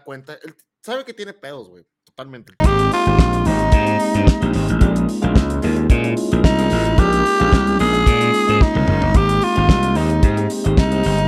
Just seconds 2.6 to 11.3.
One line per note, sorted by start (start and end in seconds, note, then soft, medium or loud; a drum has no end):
2.60 2.63 G#3 medium
2.60 2.96 G#3 medium
2.60 2.64 A#3 medium
2.60 2.96 A#3 medium
2.60 2.64 C4 medium
2.60 2.65 D#4 medium
2.60 2.65 G4 medium
2.64 2.88 G#1 loud
2.64 2.96 C4 medium
2.64 2.90 D#4 medium
2.64 2.96 D#4 medium
2.64 2.96 G4 medium
2.64 2.90 G4 medium
2.64 2.93 G4 loud
2.64 2.90 C5 medium
2.64 2.91 D#5 medium
2.64 kick loud
2.64 closed hi-hat medium
2.79 closed hi-hat soft
2.92 3.48 F4 medium
2.92 muted clean electric guitar stroke soft
2.92 open hi-hat medium
3.06 3.19 G#1 medium
3.06 3.68 G#3 medium
3.06 3.68 A#3 medium
3.06 3.68 C4 medium
3.06 3.69 D#4 medium
3.06 3.18 D#4 soft
3.06 3.69 G4 medium
3.06 3.18 G4 soft
3.06 3.18 C5 medium
3.06 3.18 F5 medium
3.06 closed hi-hat soft
3.19 3.42 A#1 medium
3.19 kick loud
3.19 snare loud
3.33 muted clean electric guitar stroke soft
3.33 closed hi-hat soft
3.45 3.69 G#1 medium
3.45 3.62 D#4 medium
3.45 4.55 D#4 medium
3.45 3.61 G4 medium
3.45 3.60 C5 medium
3.45 3.60 D#5 medium
3.45 open hi-hat medium
3.59 muted clean electric guitar stroke soft
3.59 closed hi-hat soft
3.72 3.96 G#2 medium
3.72 3.89 D#4 medium
3.72 3.88 G4 medium
3.72 3.87 C5 medium
3.72 3.87 D#5 medium
3.72 kick loud
3.72 closed hi-hat medium
3.86 4.59 G#3 medium
3.86 4.60 A#3 medium
3.86 4.60 C4 medium
3.86 4.60 D#4 medium
3.86 4.60 G4 medium
3.86 muted clean electric guitar stroke soft
3.86 closed hi-hat soft
4.00 muted clean electric guitar stroke soft
4.00 open hi-hat medium
4.14 4.25 G2 medium
4.14 4.26 D#4 medium
4.14 4.26 G4 soft
4.14 4.26 C5 medium
4.14 4.26 D#5 medium
4.14 closed hi-hat soft
4.27 muted clean electric guitar stroke soft
4.27 kick loud
4.27 snare loud
4.41 4.53 A#1 medium
4.41 4.53 D#4 medium
4.41 4.53 G4 medium
4.41 4.53 C5 medium
4.41 4.53 D#5 medium
4.41 closed hi-hat soft
4.53 4.67 G#1 medium
4.53 4.70 D#4 medium
4.53 4.68 G4 medium
4.53 4.68 C5 medium
4.53 4.67 D#5 loud
4.53 open hi-hat medium
4.68 4.80 A1 medium
4.68 muted clean electric guitar stroke soft
4.68 closed hi-hat soft
4.80 5.04 A#1 loud
4.80 5.12 G#3 medium
4.80 5.13 A#3 medium
4.80 4.92 C4 medium
4.80 5.13 C#4 medium
4.80 5.13 D#4 medium
4.80 5.13 F4 medium
4.80 4.92 G4 medium
4.80 5.07 A#4 medium
4.80 5.07 D#5 medium
4.80 kick loud
4.80 closed hi-hat medium
4.92 5.06 C#4 medium
4.92 5.06 G#4 medium
4.96 closed hi-hat medium
5.08 muted clean electric guitar stroke soft
5.08 open hi-hat medium
5.22 5.34 A#1 medium
5.22 5.84 G#3 loud
5.22 5.85 A#3 medium
5.22 5.85 C#4 medium
5.22 5.34 C#4 soft
5.22 5.85 D#4 medium
5.22 5.29 E4 medium
5.22 5.34 G#4 medium
5.22 5.34 A#4 medium
5.22 5.34 F5 medium
5.22 closed hi-hat soft
5.30 5.88 F4 medium
5.35 5.59 C#2 loud
5.35 muted clean electric guitar stroke soft
5.35 kick loud
5.35 snare loud
5.49 muted clean electric guitar stroke medium
5.49 closed hi-hat soft
5.62 5.86 D#2 medium
5.62 5.79 C#4 medium
5.62 5.77 G#4 medium
5.62 5.77 A#4 medium
5.62 5.76 D#5 medium
5.62 open hi-hat medium
5.77 muted clean electric guitar stroke soft
5.77 closed hi-hat soft
5.90 6.13 A#2 loud
5.90 6.06 C#4 medium
5.90 6.04 G#4 medium
5.90 6.03 A#4 medium
5.90 6.03 D#5 medium
5.90 kick loud
5.90 closed hi-hat medium
6.03 6.76 G#3 medium
6.03 6.76 A#3 medium
6.03 6.77 C#4 medium
6.03 6.77 D#4 medium
6.03 6.10 E4 medium
6.03 muted clean electric guitar stroke medium
6.03 closed hi-hat soft
6.11 6.80 F4 medium
6.17 muted clean electric guitar stroke soft
6.17 open hi-hat medium
6.32 6.43 A#1 medium
6.32 6.43 C#4 medium
6.32 6.43 G#4 medium
6.32 6.43 A#4 medium
6.32 6.43 D#5 medium
6.32 closed hi-hat soft
6.44 6.67 C2 medium
6.44 7.00 D#4 medium
6.44 kick loud
6.44 snare loud
6.59 6.70 C#4 medium
6.59 6.70 G#4 medium
6.59 6.71 A#4 medium
6.59 6.71 D#5 medium
6.59 closed hi-hat soft
6.70 6.95 A1 medium
6.70 6.84 C#4 medium
6.70 6.84 G#4 medium
6.70 6.84 A#4 medium
6.70 6.84 D#5 medium
6.70 open hi-hat medium
6.85 muted clean electric guitar stroke soft
6.85 closed hi-hat soft
6.98 7.21 A#1 medium
6.98 7.29 G#3 medium
6.98 7.29 A#3 medium
6.98 7.23 C#4 medium
6.98 7.30 C#4 medium
6.98 7.30 D#4 medium
6.98 7.79 G4 loud
6.98 7.23 G#4 medium
6.98 7.30 A#4 medium
6.98 7.24 A#4 medium
6.98 7.24 D#5 medium
6.98 kick loud
6.98 closed hi-hat medium
7.13 closed hi-hat medium
7.25 muted clean electric guitar stroke soft
7.25 open hi-hat medium
7.39 7.51 A#1 medium
7.39 8.01 G#3 medium
7.39 8.01 A#3 medium
7.39 8.02 C#4 medium
7.39 7.51 C#4 medium
7.39 8.02 D#4 medium
7.39 8.02 F4 medium
7.39 7.51 G#4 soft
7.39 7.51 A#4 medium
7.39 7.51 F5 medium
7.39 closed hi-hat soft
7.52 7.76 C2 medium
7.52 muted clean electric guitar stroke soft
7.52 kick loud
7.52 snare loud
7.66 muted clean electric guitar stroke medium
7.66 closed hi-hat soft
7.79 8.03 A#1 loud
7.79 7.95 C#4 medium
7.79 8.64 G#4 loud
7.79 7.94 G#4 medium
7.79 7.93 A#4 medium
7.79 7.93 D#5 medium
7.79 open hi-hat medium
7.94 muted clean electric guitar stroke soft
7.94 closed hi-hat soft
8.06 8.30 A#2 loud
8.06 8.22 C#4 medium
8.06 8.21 G#4 medium
8.06 8.20 A#4 medium
8.06 8.19 D#5 medium
8.06 kick medium
8.06 closed hi-hat medium
8.20 8.93 G#3 medium
8.20 8.93 A#3 medium
8.20 8.93 C#4 medium
8.20 8.93 D#4 medium
8.20 8.94 F4 medium
8.20 muted clean electric guitar stroke soft
8.20 closed hi-hat soft
8.33 muted clean electric guitar stroke soft
8.33 open hi-hat medium
8.47 8.59 G#2 medium
8.47 8.59 C#4 medium
8.47 8.59 G#4 medium
8.47 8.59 A#4 medium
8.47 8.59 D#5 medium
8.47 closed hi-hat soft
8.60 9.18 D#4 medium
8.60 muted clean electric guitar stroke soft
8.60 kick loud
8.60 snare medium
8.74 8.86 C2 medium
8.74 8.86 C#4 medium
8.74 8.87 G#4 medium
8.74 8.86 A#4 medium
8.74 8.86 D#5 medium
8.74 high tom medium
8.87 9.03 F#1 medium
8.87 9.04 C#4 medium
8.87 9.02 G#4 medium
8.87 9.01 A#4 medium
8.87 9.01 D#5 medium
8.87 mid tom medium
9.02 9.13 G1 medium
9.02 muted clean electric guitar stroke soft
9.02 floor tom medium
9.14 9.38 G#1 medium
9.14 9.46 G#3 medium
9.14 9.46 A#3 medium
9.14 9.47 C4 medium
9.14 9.40 D#4 medium
9.14 9.47 D#4 medium
9.14 9.40 G4 medium
9.14 9.47 G4 medium
9.14 9.45 G4 medium
9.14 9.40 C5 medium
9.14 9.41 D#5 medium
9.14 kick medium
9.14 closed hi-hat medium
9.29 closed hi-hat medium
9.42 9.98 F4 medium
9.42 muted clean electric guitar stroke soft
9.42 open hi-hat medium
9.55 9.68 G#1 medium
9.55 10.18 G#3 medium
9.55 10.18 A#3 medium
9.55 10.18 C4 medium
9.55 10.19 D#4 medium
9.55 9.67 D#4 soft
9.55 10.19 G4 medium
9.55 9.68 G4 soft
9.55 9.68 C5 medium
9.55 9.67 F5 medium
9.55 closed hi-hat soft
9.68 9.97 C2 medium
9.68 muted clean electric guitar stroke soft
9.68 kick loud
9.68 snare loud
9.83 muted clean electric guitar stroke soft
9.83 closed hi-hat soft
9.95 10.20 D#2 medium
9.95 10.12 D#4 medium
9.95 10.50 D#4 medium
9.95 10.10 G4 medium
9.95 10.10 C5 medium
9.95 10.09 D#5 medium
9.95 open hi-hat medium
10.10 muted clean electric guitar stroke soft
10.10 closed hi-hat soft
10.23 10.46 G#2 loud
10.23 10.39 D#4 medium
10.23 10.38 G4 medium
10.23 10.37 C5 medium
10.23 10.36 D#5 medium
10.23 kick loud
10.23 closed hi-hat medium
10.37 11.10 G#3 medium
10.37 11.10 A#3 medium
10.37 11.10 C4 medium
10.37 11.11 D#4 medium
10.37 11.11 G4 medium
10.37 muted clean electric guitar stroke soft
10.37 closed hi-hat soft
10.50 muted clean electric guitar stroke soft
10.50 open hi-hat medium
10.64 10.76 G#1 medium
10.64 10.76 D#4 medium
10.64 10.76 G4 medium
10.64 10.76 C5 medium
10.64 10.76 D#5 medium
10.64 closed hi-hat soft
10.77 11.01 C2 medium
10.77 11.28 D#4 medium
10.77 muted clean electric guitar stroke soft
10.77 kick loud
10.77 snare loud
10.91 11.03 D#4 medium
10.91 11.03 G4 medium
10.91 11.03 C5 medium
10.91 11.03 D#5 medium
10.91 closed hi-hat soft
11.03 11.28 G1 medium
11.03 11.20 D#4 medium
11.03 11.19 G4 medium
11.03 11.18 C5 medium
11.03 11.17 D#5 loud
11.03 open hi-hat medium
11.18 muted clean electric guitar stroke soft
11.18 closed hi-hat soft